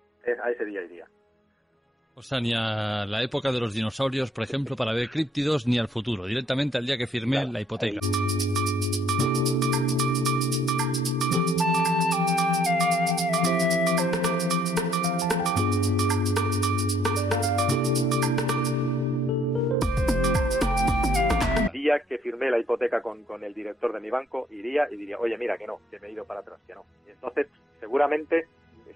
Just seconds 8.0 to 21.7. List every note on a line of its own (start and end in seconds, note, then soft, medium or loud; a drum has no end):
8.00 9.15 G2 medium
8.00 9.15 B3 medium
8.00 9.16 D4 medium
8.00 9.16 F4 medium
8.00 9.17 G#4 medium
8.00 shaker medium
8.13 high agogo medium
8.13 shaker medium
8.29 shaker medium
8.40 shaker medium
8.56 high agogo medium
8.56 shaker medium
8.67 shaker medium
8.82 shaker soft
8.93 shaker medium
9.09 high agogo medium
9.09 shaker medium
9.18 11.27 C3 medium
9.18 11.28 A#3 medium
9.18 11.28 D4 medium
9.18 11.29 E4 medium
9.18 11.29 G4 medium
9.18 11.29 A4 medium
9.18 high agogo medium
9.18 shaker medium
9.35 shaker soft
9.46 shaker medium
9.62 high agogo medium
9.62 shaker soft
9.73 low woodblock medium
9.73 shaker medium
9.89 shaker soft
9.99 high agogo medium
9.99 shaker medium
10.15 shaker soft
10.26 high agogo medium
10.26 shaker medium
10.41 shaker medium
10.52 shaker medium
10.68 high agogo medium
10.68 shaker medium
10.79 low woodblock medium
10.79 shaker medium
10.94 shaker medium
11.05 shaker medium
11.21 high agogo medium
11.21 shaker medium
11.31 13.41 E3 medium
11.31 13.40 F3 medium
11.31 13.40 C4 medium
11.31 13.41 G4 medium
11.31 13.42 A4 medium
11.31 high agogo medium
11.31 shaker medium
11.47 shaker soft
11.58 12.15 A5 loud
11.58 shaker medium
11.74 high agogo medium
11.74 shaker soft
11.85 low woodblock medium
11.85 shaker medium
12.01 shaker soft
12.12 12.68 G5 loud
12.12 high agogo medium
12.12 shaker medium
12.28 shaker medium
12.38 high agogo medium
12.38 shaker medium
12.54 shaker medium
12.65 13.12 F5 loud
12.65 shaker medium
12.80 high agogo medium
12.80 shaker medium
12.92 shaker medium
13.07 shaker soft
13.11 13.20 G5 medium
13.18 13.31 F5 medium
13.18 shaker medium
13.29 13.39 E5 medium
13.34 high agogo medium
13.34 shaker medium
13.38 13.47 F5 medium
13.43 15.52 F3 medium
13.43 15.53 C4 medium
13.43 15.53 E4 medium
13.43 15.54 G4 medium
13.43 15.54 C5 medium
13.43 14.01 E5 loud
13.43 high agogo medium
13.43 shaker medium
13.60 shaker soft
13.71 shaker medium
13.87 high agogo medium
13.87 shaker soft
13.98 14.52 C5 medium
13.98 low woodblock medium
13.98 shaker medium
14.13 cross-stick medium
14.13 shaker soft
14.24 cross-stick medium
14.24 high agogo medium
14.24 shaker loud
14.40 shaker medium
14.51 high agogo medium
14.51 shaker medium
14.66 shaker medium
14.77 cross-stick loud
14.77 shaker medium
14.93 high agogo medium
14.93 shaker medium
15.04 15.21 F5 medium
15.04 shaker medium
15.19 15.38 A5 medium
15.19 shaker medium
15.30 cross-stick medium
15.30 shaker medium
15.40 15.56 G5 medium
15.46 high agogo medium
15.46 shaker medium
15.55 17.65 G2 medium
15.55 17.65 B3 medium
15.55 17.66 D4 medium
15.55 17.66 F4 medium
15.55 17.67 G#4 medium
15.55 high agogo medium
15.55 shaker medium
15.72 shaker soft
15.83 shaker medium
15.99 high agogo medium
15.99 shaker medium
16.10 low woodblock medium
16.10 shaker medium
16.26 shaker soft
16.37 cross-stick medium
16.37 high agogo medium
16.37 shaker medium
16.52 shaker medium
16.63 high agogo medium
16.63 shaker medium
16.78 shaker medium
16.89 shaker medium
17.05 cross-stick medium
17.05 high agogo medium
17.05 shaker medium
17.16 17.31 D5 medium
17.16 shaker medium
17.31 17.42 F5 medium
17.31 cross-stick medium
17.31 shaker medium
17.43 17.58 F5 medium
17.43 shaker medium
17.58 17.84 D5 medium
17.58 high agogo medium
17.58 shaker medium
17.68 19.25 C3 medium
17.68 19.25 A#3 medium
17.68 19.26 D4 medium
17.68 19.26 E4 medium
17.68 19.26 G4 medium
17.68 19.27 A4 medium
17.68 high agogo medium
17.68 shaker medium
17.85 shaker soft
17.96 shaker medium
18.12 high agogo medium
18.12 shaker medium
18.22 low woodblock medium
18.22 shaker medium
18.38 cross-stick medium
18.38 shaker soft
18.49 cross-stick medium
18.49 high agogo medium
18.49 shaker medium
18.65 shaker medium
19.29 19.54 A4 medium
19.55 19.70 A#4 medium
19.71 19.96 C5 medium
19.82 20.06 F1 loud
19.82 21.68 F3 medium
19.82 21.68 A3 medium
19.82 21.68 C4 medium
19.82 21.68 E4 medium
19.82 21.68 G4 medium
19.82 20.64 C5 loud
19.82 kick loud
19.82 high agogo medium
19.82 shaker medium
19.97 kick loud
19.97 shaker soft
20.08 20.57 F1 loud
20.08 shaker medium
20.24 high agogo medium
20.24 shaker medium
20.35 kick medium
20.35 low woodblock medium
20.35 shaker medium
20.51 shaker soft
20.61 20.86 F1 loud
20.61 21.17 G5 loud
20.61 cross-stick loud
20.61 high agogo medium
20.61 shaker loud
20.77 shaker medium
20.88 21.02 F1 loud
20.88 kick loud
20.88 high agogo medium
20.88 shaker medium
21.03 21.28 G1 medium
21.03 shaker medium
21.14 21.44 F5 loud
21.14 shaker medium
21.30 21.40 A1 medium
21.30 cross-stick loud
21.30 high agogo medium
21.30 shaker medium
21.41 21.66 F1 loud
21.41 21.68 E5 loud
21.41 kick loud
21.41 clap loud
21.41 low woodblock medium
21.41 shaker medium
21.56 cross-stick loud
21.56 mid tom loud
21.56 shaker medium